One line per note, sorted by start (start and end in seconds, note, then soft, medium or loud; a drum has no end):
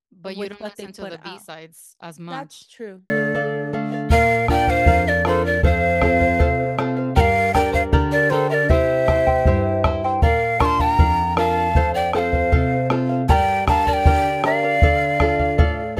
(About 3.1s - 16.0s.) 3.10 4.07 D3 medium
3.10 3.33 A3 medium
3.10 3.69 A4 medium
3.10 3.69 D5 medium
3.16 3.34 D5 soft
3.16 3.34 F5 soft
3.34 3.72 D4 soft
3.34 3.72 A4 medium
3.34 3.72 D5 medium
3.34 3.73 F5 medium
3.73 4.10 A3 soft
3.73 3.92 A4 medium
3.73 3.92 D5 medium
3.73 3.91 F5 medium
3.92 4.11 D5 soft
3.92 4.11 F5 medium
4.10 4.85 A#2 medium
4.10 4.46 A#4 medium
4.10 4.48 A#4 medium
4.10 4.49 D5 medium
4.10 4.47 F5 medium
4.10 4.49 F5 medium
4.10 bombo low medium
4.48 5.10 D4 medium
4.48 5.10 F4 soft
4.48 4.68 A#4 medium
4.48 5.11 A#4 medium
4.48 4.71 D5 medium
4.48 4.68 D5 medium
4.48 4.67 F5 medium
4.48 4.72 G5 medium
4.48 bombo rim soft
4.48 bombo low soft
4.67 5.09 C5 medium
4.67 4.86 D5 soft
4.67 4.87 F5 medium
4.67 5.10 F5 loud
4.67 bombo low soft
4.86 5.62 F2 medium
4.86 5.24 A#4 medium
4.86 5.24 D5 medium
4.86 5.25 F5 medium
4.86 bombo low medium
5.07 5.25 A#4 medium
5.07 5.27 D5 medium
5.25 5.56 D4 soft
5.25 5.56 F4 soft
5.25 5.44 A4 medium
5.25 5.44 A#4 medium
5.25 5.57 A#4 medium
5.25 5.44 C5 medium
5.25 5.45 D5 medium
5.25 5.43 F5 medium
5.25 bombo rim medium
5.45 5.63 A#4 medium
5.45 5.64 D5 soft
5.45 5.63 D5 medium
5.45 5.63 F5 medium
5.63 6.38 F2 medium
5.63 6.00 A4 medium
5.63 6.75 C5 medium
5.63 6.01 C5 medium
5.63 6.01 F5 medium
5.63 6.75 F5 medium
5.63 bombo low medium
6.01 6.63 C4 soft
6.01 6.64 F4 soft
6.01 6.21 A4 medium
6.01 6.64 A4 medium
6.01 6.20 C5 medium
6.01 6.19 F5 medium
6.01 bombo rim medium
6.01 bombo low medium
6.20 6.39 C5 soft
6.20 6.39 F5 soft
6.20 bombo low soft
6.39 7.15 C3 medium
6.39 6.77 A4 medium
6.39 6.78 C5 medium
6.39 6.78 F5 medium
6.39 bombo low medium
6.78 7.09 C4 medium
6.78 7.09 F4 soft
6.78 6.97 A4 medium
6.78 7.10 A4 medium
6.78 6.97 C5 medium
6.78 6.95 F5 medium
6.78 bombo rim medium
6.97 7.15 C5 soft
6.97 7.16 F5 medium
7.16 7.91 G2 medium
7.16 7.55 G4 medium
7.16 7.53 A#4 medium
7.16 7.52 A#4 medium
7.16 7.54 D5 medium
7.16 7.53 G5 medium
7.16 7.21 G5 medium
7.16 7.54 A#5 medium
7.16 bombo low medium
7.20 7.52 F5 loud
7.54 8.17 D4 medium
7.54 8.17 G4 soft
7.54 7.73 A#4 medium
7.54 8.17 A#4 medium
7.54 7.72 D5 medium
7.54 7.73 D5 medium
7.54 7.74 G5 medium
7.54 7.72 G5 loud
7.54 7.72 A#5 medium
7.54 bombo rim soft
7.54 bombo low soft
7.72 7.92 A#4 soft
7.72 7.81 C5 medium
7.72 7.92 D5 medium
7.72 7.83 F5 medium
7.72 7.92 A#5 medium
7.72 bombo low soft
7.92 8.67 D3 medium
7.92 8.31 G4 medium
7.92 8.30 A#4 medium
7.92 8.30 D5 medium
7.92 8.29 G5 medium
7.92 8.31 A#5 medium
7.92 bombo low medium
8.12 8.33 A#4 medium
8.12 8.32 D5 medium
8.30 8.62 D4 soft
8.30 8.62 G4 soft
8.30 8.50 A4 medium
8.30 8.50 A#4 medium
8.30 8.62 A#4 medium
8.30 8.50 C5 medium
8.30 8.50 D5 medium
8.30 8.50 G5 medium
8.30 8.49 A#5 medium
8.50 8.72 A#4 medium
8.50 8.70 A#4 soft
8.50 8.70 D5 soft
8.50 8.71 D5 medium
8.50 8.55 E5 medium
8.50 8.70 A#5 medium
8.69 9.44 C3 medium
8.69 9.07 E4 medium
8.69 9.08 G4 medium
8.69 9.07 C5 medium
8.69 9.85 C5 medium
8.69 9.84 E5 medium
8.69 9.06 E5 medium
8.69 9.08 G5 medium
8.69 bombo low medium
9.08 9.69 E4 soft
9.08 9.27 E4 soft
9.08 9.69 G4 soft
9.08 9.26 C5 medium
9.08 9.70 C5 medium
9.08 9.27 E5 medium
9.08 9.25 G5 medium
9.08 bombo rim soft
9.08 bombo low medium
9.27 9.46 E4 soft
9.27 9.46 C5 soft
9.27 9.46 G5 medium
9.27 bombo low soft
9.45 10.21 G2 medium
9.45 9.84 E4 medium
9.45 9.85 G4 medium
9.45 9.84 C5 medium
9.45 9.83 E5 medium
9.45 9.84 G5 medium
9.45 bombo low medium
9.84 10.15 E4 medium
9.84 10.04 E4 medium
9.84 10.15 G4 soft
9.84 10.04 C5 medium
9.84 10.16 C5 medium
9.84 10.03 E5 medium
9.84 10.03 G5 medium
9.84 bombo rim medium
9.84 bombo low medium
10.04 10.22 E4 soft
10.04 10.23 C5 medium
10.04 10.23 G5 medium
10.22 10.97 A#2 medium
10.22 10.58 A#4 medium
10.22 10.61 A#4 medium
10.22 10.60 D5 medium
10.22 10.62 F5 medium
10.22 10.60 F5 medium
10.22 bombo low medium
10.60 11.22 D4 medium
10.60 11.22 F4 soft
10.60 10.80 A#4 medium
10.60 11.23 A#4 medium
10.60 10.80 D5 medium
10.60 10.78 F5 medium
10.60 10.82 A5 medium
10.60 10.66 C#6 medium
10.60 bombo rim medium
10.60 bombo low medium
10.65 10.82 C6 medium
10.79 10.98 D5 soft
10.79 10.98 F5 soft
10.79 11.37 G5 medium
10.79 11.38 A#5 loud
10.79 bombo low soft
10.99 11.74 F2 medium
10.99 11.36 A#4 medium
10.99 11.36 D5 medium
10.99 11.37 F5 medium
10.99 bombo low medium
11.36 11.68 D4 soft
11.36 11.68 F4 soft
11.36 11.56 A#4 medium
11.36 11.68 A#4 medium
11.36 11.57 D5 medium
11.36 11.91 F5 medium
11.36 11.56 F5 medium
11.36 11.91 A5 medium
11.36 bombo rim medium
11.57 11.76 D5 soft
11.57 11.76 F5 medium
11.75 12.50 F2 medium
11.75 12.13 A4 medium
11.75 12.13 C5 medium
11.75 12.14 F5 medium
11.75 bombo low medium
11.94 12.12 D5 medium
11.94 12.13 G5 medium
12.13 12.75 C4 soft
12.13 12.76 F4 soft
12.13 12.33 A4 medium
12.13 12.76 A4 medium
12.13 12.33 C5 medium
12.13 12.87 C5 medium
12.13 12.32 F5 medium
12.13 12.19 G5 medium
12.13 bombo rim soft
12.18 12.87 F5 medium
12.33 12.51 C5 soft
12.33 12.52 F5 soft
12.33 bombo low medium
12.52 13.27 C3 medium
12.52 12.89 A4 medium
12.52 12.90 C5 medium
12.52 12.90 F5 medium
12.52 bombo low medium
12.90 13.21 C4 soft
12.90 13.21 F4 soft
12.90 13.10 A4 medium
12.90 13.22 A4 medium
12.90 13.10 C5 medium
12.90 13.08 F5 medium
12.90 bombo rim medium
13.09 13.28 C5 soft
13.09 13.29 F5 soft
13.29 14.03 G2 medium
13.29 13.67 G4 medium
13.29 13.66 A#4 medium
13.29 13.67 D5 medium
13.29 13.65 D5 medium
13.29 13.66 G5 medium
13.29 13.64 G5 loud
13.29 13.33 A5 medium
13.29 13.67 A#5 medium
13.29 bombo low medium
13.67 14.28 D4 soft
13.67 14.29 G4 soft
13.67 13.86 A#4 medium
13.67 14.29 A#4 medium
13.67 13.86 D5 medium
13.67 13.88 F5 medium
13.67 13.86 G5 medium
13.67 13.88 A5 loud
13.67 13.86 A#5 medium
13.67 bombo rim medium
13.67 bombo low medium
13.87 14.05 A#4 soft
13.87 14.44 D5 medium
13.87 14.06 D5 soft
13.87 13.94 A5 medium
13.87 14.06 A#5 medium
13.87 bombo low soft
13.93 14.45 G5 medium
14.05 14.80 D3 medium
14.05 14.44 G4 medium
14.05 14.44 A#4 medium
14.05 14.44 D5 medium
14.05 14.43 G5 medium
14.05 14.45 A#5 medium
14.05 bombo low medium
14.44 14.74 D4 soft
14.44 14.75 G4 soft
14.44 14.75 A#4 medium
14.44 14.63 A#4 medium
14.44 14.63 D5 medium
14.44 15.94 D5 medium
14.44 15.94 F5 medium
14.44 14.63 G5 medium
14.44 14.62 A#5 medium
14.44 bombo rim medium
14.63 14.83 A#4 soft
14.63 14.82 D5 medium
14.63 14.82 A#5 soft
14.82 15.57 D3 medium
14.82 15.19 A4 medium
14.82 15.19 D5 medium
14.82 15.20 F5 medium
14.82 bombo low medium
15.20 15.82 D4 soft
15.20 15.82 F4 soft
15.20 15.39 A4 medium
15.20 15.82 A4 medium
15.20 15.39 D5 medium
15.20 15.38 F5 medium
15.20 bombo rim medium
15.20 bombo low medium
15.39 15.57 D5 soft
15.39 15.58 F5 medium
15.39 bombo low soft
15.58 16.00 A2 medium
15.58 15.95 A4 medium
15.58 15.96 D5 medium
15.58 15.97 F5 medium
15.58 bombo low medium
15.97 16.00 A4 medium